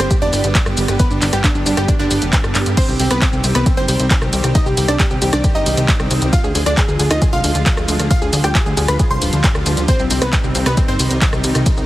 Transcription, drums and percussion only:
0.11 kick, closed hi-hat, shaker
0.22 shaker
0.33 open hi-hat, shaker
0.44 closed hi-hat, shaker
0.55 kick, clap, closed hi-hat, shaker
0.66 cross-stick, shaker
0.77 open hi-hat, shaker
0.88 cross-stick, closed hi-hat, shaker
0.99 kick, closed hi-hat, shaker
1.11 shaker
1.22 clap, open hi-hat, shaker
1.33 cross-stick, closed hi-hat, shaker
1.44 kick, clap, closed hi-hat, shaker
1.55 shaker
1.66 open hi-hat, shaker
1.77 cross-stick, closed hi-hat, shaker
1.88 kick, closed hi-hat, shaker
2.00 shaker
2.11 open hi-hat, shaker
2.22 closed hi-hat, shaker
2.33 kick, clap, closed hi-hat, shaker
2.44 cross-stick, shaker
2.55 clap, open hi-hat, shaker
2.66 closed hi-hat, shaker
2.77 kick, closed hi-hat, ride, crash, shaker
2.88 shaker
3.00 open hi-hat, ride, shaker
3.11 cross-stick, closed hi-hat, shaker
3.22 kick, clap, closed hi-hat, ride, shaker
3.33 shaker
3.44 open hi-hat, ride, shaker
3.55 cross-stick, closed hi-hat, shaker
3.66 kick, closed hi-hat, ride, shaker
3.77 shaker
3.88 open hi-hat, ride, shaker
4.00 closed hi-hat, shaker
4.11 kick, clap, closed hi-hat, ride, shaker
4.22 cross-stick, shaker
4.33 open hi-hat, ride, shaker
4.44 cross-stick, closed hi-hat, shaker
4.55 kick, closed hi-hat, ride, shaker
4.66 shaker
4.77 open hi-hat, ride, shaker
4.88 cross-stick, closed hi-hat, shaker
5.00 kick, clap, closed hi-hat, ride, shaker
5.11 shaker
5.22 open hi-hat, ride, shaker
5.33 cross-stick, closed hi-hat, shaker
5.44 kick, closed hi-hat, ride, shaker
5.55 shaker
5.66 open hi-hat, ride, shaker
5.77 closed hi-hat, shaker
5.88 kick, clap, closed hi-hat, ride, shaker
6.00 cross-stick, shaker
6.11 open hi-hat, ride, shaker
6.22 closed hi-hat, shaker
6.33 kick, closed hi-hat, ride, shaker
6.44 shaker
6.55 open hi-hat, ride, shaker
6.66 cross-stick, closed hi-hat, shaker
6.77 kick, clap, closed hi-hat, ride, shaker
6.88 shaker
7.00 open hi-hat, ride, shaker
7.11 cross-stick, closed hi-hat, shaker
7.22 kick, closed hi-hat, ride, shaker
7.33 shaker
7.44 open hi-hat, ride, shaker
7.55 closed hi-hat, shaker
7.66 kick, clap, closed hi-hat, ride, shaker
7.77 cross-stick, shaker
7.88 open hi-hat, ride, shaker
8.00 cross-stick, closed hi-hat, shaker
8.11 kick, closed hi-hat, ride, shaker
8.22 shaker
8.33 open hi-hat, ride, shaker
8.44 cross-stick, closed hi-hat, shaker
8.55 kick, clap, closed hi-hat, ride, shaker
8.66 shaker
8.77 open hi-hat, ride, shaker
8.88 cross-stick, closed hi-hat, shaker
8.99 kick, closed hi-hat, ride, shaker
9.11 shaker
9.22 open hi-hat, ride, shaker
9.33 closed hi-hat, shaker
9.44 kick, clap, closed hi-hat, ride, shaker
9.55 cross-stick, shaker
9.66 open hi-hat, ride, shaker
9.77 closed hi-hat, shaker
9.88 kick, closed hi-hat, ride, shaker
9.99 shaker
10.11 open hi-hat, ride, shaker
10.22 cross-stick, closed hi-hat, shaker
10.33 kick, clap, closed hi-hat, ride, shaker
10.44 shaker
10.55 open hi-hat, ride, shaker
10.66 cross-stick, closed hi-hat, shaker
10.77 kick, closed hi-hat, ride, shaker
10.88 shaker
10.99 open hi-hat, ride, shaker
11.11 closed hi-hat, shaker
11.22 kick, clap, closed hi-hat, ride, shaker
11.33 cross-stick, shaker
11.44 open hi-hat, ride, shaker
11.55 cross-stick, closed hi-hat, shaker
11.66 kick, closed hi-hat, ride, shaker
11.77 shaker

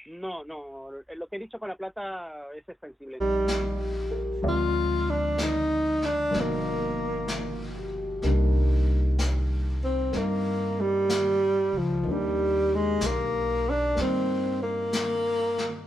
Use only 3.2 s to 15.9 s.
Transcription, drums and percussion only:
3.48 brush sweep, snare, hi-hat pedal
4.43 brush sweep
5.38 brush sweep, snare, hi-hat pedal
6.02 snare
6.33 brush sweep, snare
7.28 brush sweep, snare, hi-hat pedal
8.22 brush sweep, snare
9.18 brush sweep, snare, hi-hat pedal
10.13 brush sweep, snare
11.09 brush sweep, snare, hi-hat pedal
12.05 brush sweep
13.01 brush sweep, snare, hi-hat pedal
13.96 brush sweep, snare
14.93 brush sweep, snare, hi-hat pedal
15.58 snare

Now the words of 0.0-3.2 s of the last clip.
No, no, lo que he dicho con la plata es extensible.